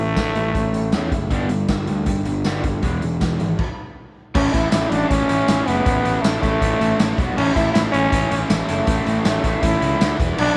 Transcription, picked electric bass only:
Already playing: A1
0.17 A1
0.35 A1
0.55 A1
0.93 E2
1.12 F#1
1.31 G1
1.50 G1
1.69 G1
1.89 D2
2.07 G1
2.27 G1
2.46 G1
2.64 G1
2.83 E1
3.03 E1
3.21 E1
3.41 G#1
4.35 A1
4.55 A1
4.74 A1
4.92 A1
5.11 A1
5.30 A1
5.49 A1
5.68 F#1
5.86 A1
6.06 A1
6.25 A1
6.43 A1
6.62 A1
6.81 A1
7.00 A1
7.19 B1
7.38 A1
7.56 A1
7.75 A1
7.94 A1
8.12 A1
8.32 A1
8.50 A1
8.69 F#1
8.88 A1
9.07 A1
9.26 A1
9.45 A1
9.63 A1
9.82 C#2
10.02 D2
10.20 E1
10.39 B1

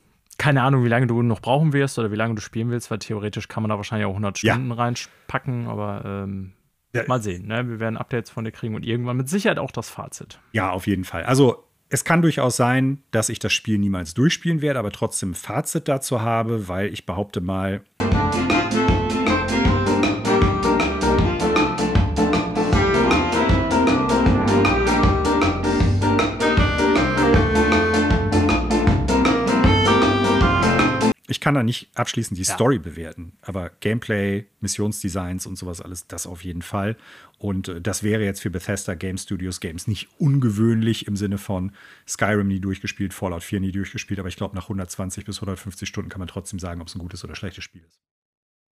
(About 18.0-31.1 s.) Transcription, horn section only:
18.14 D3 A3 D4
18.36 F3 D4 F4
18.51 F3 C4 F4
18.73 A3 F4 A4
19.11 A3 F4 A4
19.28 C4 A4 C5
19.49 A#3 G4 A#4
19.66 C4 G4 C5
20.26 G3 D#4 G4
20.82 G3 D4 G4
21.04 G3 D#4 G4
21.21 F3 D4 F4
21.41 A3 F4 A4
22.74 G3 E4 G4
23.03 F3 D4 F4
23.33 E3 C4 E4
23.88 D3 A#3 D4
24.11 A3 C4
24.27 D3 A#3 D4
24.49 F3 D4 F4
24.66 G3 D4 G4
24.87 G3 D#4 G4

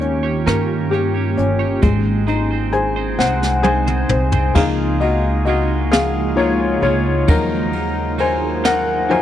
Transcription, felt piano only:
Already playing: D#3 A#3
0.01 C#4
0.46 A#4
0.91 G4
1.38 C#4
1.82 G#3
2.27 D#4
2.73 G#4 C5 G#5
3.19 C5 F#5
3.63 G#4 C5 G#5
4.10 C5
4.54 A#3 D#4 F4 G#4 F5
5.00 F#4 D#5
5.45 F#4 D#5
5.92 G#4 F5
6.36 F3 A#3 D#4 F4 C#5
6.83 F4 C#5
7.28 F3 F#3 D#4 A#4
8.20 C5 G#5
8.65 A#4 F#5
9.10 F3 F#3 D#4 C5 G#5

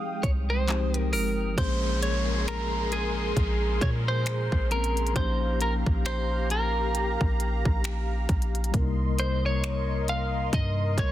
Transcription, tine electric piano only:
Already playing: F3 G#3 C4 D#4 G4
0.67 F3 G#3 C4 D#4 G4
1.55 F3 G#3 A#3
1.59 C#4 G#4
4.71 F3 A#3 C4 C#4 A#4
5.14 F3 A#3 C#4
5.18 D#4 G4
8.72 C3 G3 A#3
8.76 C#4 A#4
8.82 D#4

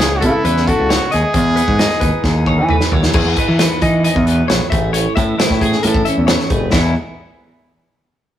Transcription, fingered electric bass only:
Already playing: C#2
0.23 C#3
0.45 E2
0.80 C#2
1.14 D#2
1.35 E2
1.68 G#2
2.01 D#2
2.24 D#2
2.58 E3
2.92 D#2
3.14 E2
3.25 E2
3.48 E3
3.82 E3
4.15 E2
4.51 A#1
4.72 A1
5.17 A2
5.50 A2
5.85 A2
6.18 E2
6.50 F1
6.73 E2

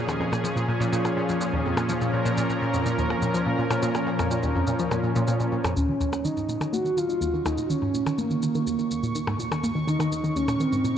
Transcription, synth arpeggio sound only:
0.07 D#2
0.20 F2
0.32 A#2
0.44 F3
0.56 A#2
0.68 A#2
0.80 A#2
0.93 A#2
1.05 A#2
1.17 A#2
1.29 F2
1.41 A#2
1.53 D#2
1.65 F2
1.77 A#2
1.89 F3
2.01 A#2
2.14 A#2
2.25 A#2
2.38 A#2
2.50 A#2
2.62 A#2
2.74 F2
2.86 A#2
2.98 D#2
3.11 F2
3.22 A#2
3.34 F3
3.46 A#2
3.59 A#2
3.71 A#2
3.83 A#2
3.95 A#2
4.07 A#2
4.19 F2
4.31 A#2
4.43 D#2
4.55 F2
4.68 A#2
4.79 F3
4.91 A#2
5.03 A#2
5.16 A#2
5.28 A#2
5.40 A#2
5.52 A#2
5.64 F2
5.76 D#2
5.89 D#3
6.00 D#2
6.12 A#2
6.25 D#3
6.37 G#2
6.49 A#2
6.61 D#3
6.73 A#3
6.85 D#3
6.97 D#3
7.09 D#3
7.21 D#2
7.34 D#3
7.45 D#2
7.57 A#2
7.70 D#3
7.82 G#2
7.94 A#2
8.06 D#3
8.18 A#3
8.31 D#3
8.43 D#3
8.55 D#3
8.67 D#2
8.79 D#3
8.91 D#2
9.03 A#2
9.15 D#3
9.27 G#2
9.39 A#2
9.51 D#3
9.64 A#3
9.75 D#3
9.88 D#3
10.00 D#3
10.12 D#2
10.24 D#3
10.36 D#2
10.48 A#2
10.60 D#3
10.72 G#2
10.84 A#2

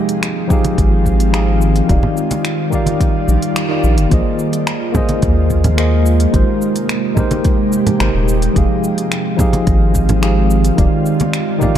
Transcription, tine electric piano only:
Already playing: F3 D#4 G4 G#4 F5
0.48 F3 D#4 G4 G#4
0.53 F5
1.32 F3 D#4 G4 G#4 F5
1.87 D#3 D#4 G4 D5
1.92 F5
2.70 D#3 D#4 G4 D5
2.75 F5
3.69 D#3 D#4 G4 D5 F5
4.09 A#3 F4 G#4 C5
4.14 D#5
4.92 A#3 F4 G#4 C5
4.97 D#5
5.77 A#3 F4 G#4 C5 D#5
6.31 G#3 D#4 G4 A#4
6.36 C5
7.15 G#3 D#4 G4 A#4
7.20 C5
7.99 G#3 D#4 G4 A#4 C5
8.53 F3 D#4 G4 G#4
8.58 F5
9.37 F3 D#4 G4 G#4
9.42 F5
10.21 F3 D#4 G4 G#4 F5
10.76 D#3 D#4 G4 D5
10.81 F5
11.59 D#3 D#4 G4 D5
11.64 F5

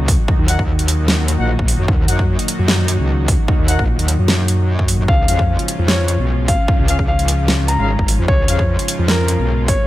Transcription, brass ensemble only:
0.48 D#4 A#4 F#5
1.39 D#4 A#4 F#5
2.08 D#4 A#4 F#5
3.68 D#4 A#4 F#5
5.28 C#4 G#4 F5
6.88 C#4 G#4 F5
7.79 C#4 G#4 F5
8.48 C#4 G#4 F5

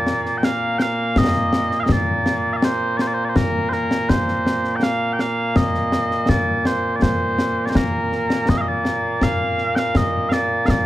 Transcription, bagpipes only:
Already playing: A#2 A#3 D5
0.38 G5
0.44 F5
0.78 F5 G5
1.18 D#5
1.80 D#5 F5
1.92 D5
2.53 D5 F5
2.65 C5
2.97 D5
3.02 C5
3.07 D5
3.14 C5
3.25 D5
3.29 C5
3.36 A#4
3.69 A#4 C5
4.09 C5
4.76 G5
4.83 F5
5.13 G5
5.20 F5
5.57 D#5
6.29 D5
6.67 C5
6.96 D5
7.02 C5
7.66 C5 D5
7.76 A#4
8.49 D#5
8.58 D#5 F5
8.68 D5
9.23 F5
9.75 F5 G5
9.97 D#5
10.29 D5 F5
10.66 F5
10.70 D5

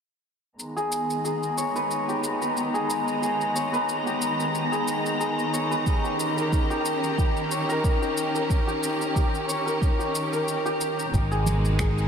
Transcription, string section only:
0.59 D#3 G#3 B3 A#5
5.86 C#4 G4
11.13 B2 G#3 D#4

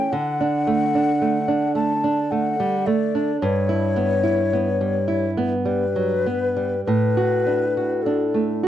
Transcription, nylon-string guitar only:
Already playing: C#4
0.12 D3
0.41 D4
0.67 A3
0.95 D4
1.21 A3
1.48 D4
1.75 A3
2.04 D4
2.32 A3
2.60 G3
2.87 A3
3.15 D4
3.42 G2
3.69 E4
3.96 B3
4.23 E4
4.53 B3
4.81 G3
5.08 E4
5.37 B3
5.65 G3
5.96 F#3
6.26 B3
6.57 G3
6.87 A2
7.17 F#4
7.47 D4
7.77 F#4
8.06 D4
8.34 A3
8.63 F#4

